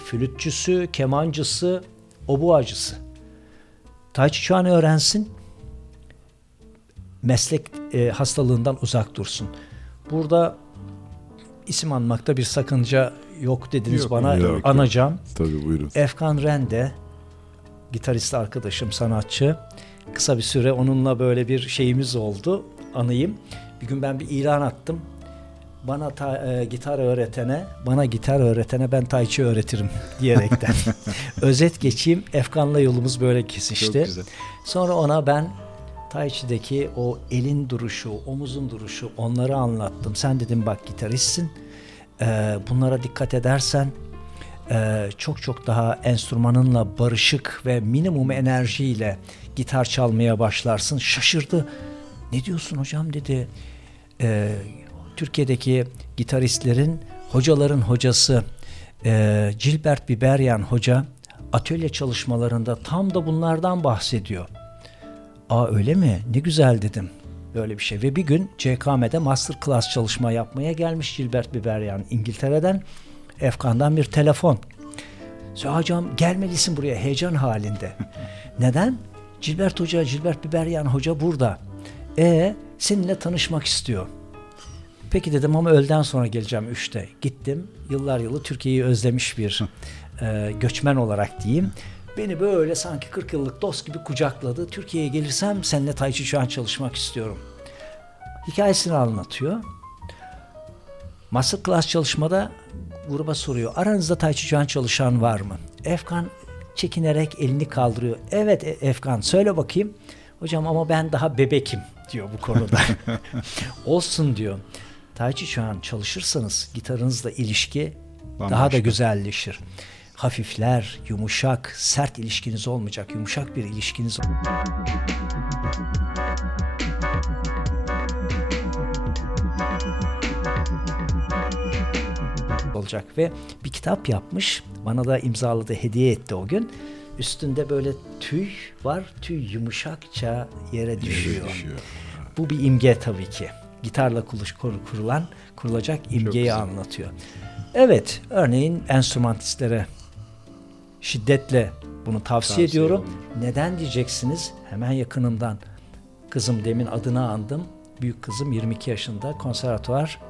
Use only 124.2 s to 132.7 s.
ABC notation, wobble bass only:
X:1
M:4/4
L:1/8
Q:"Swing 16ths" 1/4=140
K:Bm
V:1 name="Wobble bass" clef=bass
A,,, B,,,4 F,,,2 B,,, | B,,,3 z A,,,4- | A,,, B,,,4 F,,,2 F,,, | B,,,3 z A,,,4- |
A,,, B,,,4 F,,,2 F,,, |]